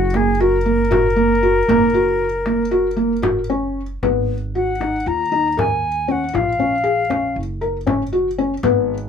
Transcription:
Already playing: F#1 F#4
0.14 A#3 G#4, frame drum
0.40 F#4 A#4, frame drum
0.66 A#3
0.91 F#4, frame drum
1.16 A#3, frame drum
1.43 F#4
1.69 F#1 A#3, frame drum
1.94 F#4, frame drum
2.20 frame drum
2.46 A#3, frame drum
2.71 F#4, frame drum
2.96 A#3, frame drum
3.22 F#4, frame drum
3.50 C#4
4.03 G#1 B3, frame drum
4.55 F#4 F#5
4.80 D#4, frame drum
5.06 D#2 F4 A#5, frame drum
5.32 D#4
5.57 A#4 G#5, frame drum
5.84 frame drum
6.08 C#4 F#5
6.33 A#1 F4 F5, frame drum
6.59 C#4
6.84 G#4
7.10 C#4, frame drum
7.36 F#1, frame drum
7.61 A#4
7.87 C#4, frame drum
8.13 F#4, frame drum
8.38 C#4
8.63 G#1 B3, frame drum

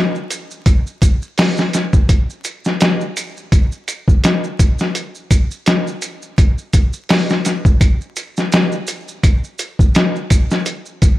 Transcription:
0.15 maracas
0.31 closed hi-hat, maracas
0.51 maracas
0.66 kick, closed hi-hat, maracas
0.87 maracas
1.02 kick, closed hi-hat, maracas
1.22 maracas
1.38 snare, open hi-hat, maracas
1.57 snare, maracas
1.73 snare, closed hi-hat, maracas
1.93 kick, maracas
2.09 kick, closed hi-hat, maracas
2.30 maracas
2.44 closed hi-hat, maracas
2.65 snare, maracas
2.81 snare, closed hi-hat, maracas
3.01 maracas
3.17 closed hi-hat, maracas
3.37 maracas
3.52 kick, closed hi-hat, maracas
3.72 maracas
3.88 closed hi-hat, maracas
4.08 kick, maracas
4.24 snare, closed hi-hat, maracas
4.44 maracas
4.59 kick, closed hi-hat, maracas
4.79 snare, maracas
4.95 closed hi-hat, maracas
5.15 maracas
5.31 kick, closed hi-hat, maracas
5.51 maracas
5.66 snare, closed hi-hat, maracas
5.87 maracas
6.02 closed hi-hat, maracas
6.22 maracas
6.38 kick, closed hi-hat, maracas
6.58 maracas
6.73 kick, closed hi-hat, maracas
6.93 maracas
7.09 snare, open hi-hat, maracas
7.29 snare, maracas
7.45 snare, closed hi-hat, maracas
7.65 kick, maracas
7.81 kick, closed hi-hat, maracas
8.01 maracas
8.16 closed hi-hat, maracas
8.37 snare, maracas
8.52 snare, closed hi-hat, maracas
8.72 maracas
8.87 closed hi-hat, maracas
9.08 maracas
9.24 kick, closed hi-hat, maracas
9.44 maracas
9.59 closed hi-hat, maracas
9.79 kick, maracas
9.95 snare, closed hi-hat, maracas
10.16 maracas
10.30 kick, closed hi-hat, maracas
10.51 snare, maracas
10.66 closed hi-hat, maracas
10.86 maracas
11.02 kick, closed hi-hat, maracas

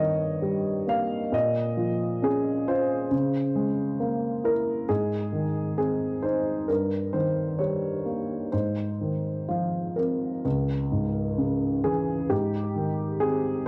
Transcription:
Already playing: G2 D#3 C#5 D#5
0.42 G3
0.87 A#3 F5
1.32 A#2 D#5
1.77 F3
2.22 C#4 G#4
2.68 F4 C5
3.11 C#3
3.55 G#3
4.00 A#3
4.44 E4 A#4
4.89 G#2 G#4
5.33 D#3
5.78 C4 G#4
6.23 D#4 C5
6.68 G2 A#4
7.13 D#3 C5
7.59 G3 C#5
8.05 A#3
8.52 G#2 C5
9.01 D#3
9.49 F3 F4
9.96 C4 A#4
10.45 C#2
10.92 G#2
11.38 C#3
11.84 E3 G#4
12.30 G#2 G4
12.76 D#3
13.20 C4 G#4

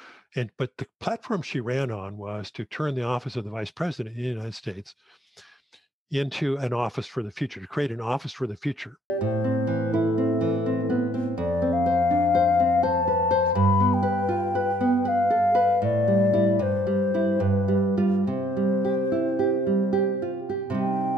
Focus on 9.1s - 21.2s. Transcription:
Already playing: G4 D5
9.21 A2 C5
9.44 C4
9.67 E3
9.93 E4 A4
10.18 C4
10.41 E3
10.66 C4
10.90 B3
11.14 C4
11.37 F2 D5
11.62 C4
11.73 F5
11.86 C5
12.11 D4
12.35 C5
12.60 C4
12.83 C5 A5
13.08 B4
13.31 C5
13.55 G2 B5
13.80 B3
13.94 G5
14.03 B4
14.29 F4
14.55 B4
14.81 B3
15.05 B4 F5
15.30 A4
15.55 B4
15.82 A2 D5
16.08 G3
16.33 G3 E4
16.59 G2 C5
16.87 G3
17.14 G3 E4
17.40 G2 B4
17.68 G3
17.97 G3 F4
18.26 C3 C5
18.57 G3
18.85 G4
19.12 E4
19.39 G4
19.67 G3
19.93 G4
20.22 F4
20.49 G4
20.70 C3 G3
20.74 D#4
20.79 G5

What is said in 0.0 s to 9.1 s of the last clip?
And but the platform she ran on was to turn the office of the vice president in the United States into an office for the future, to create an office for the future.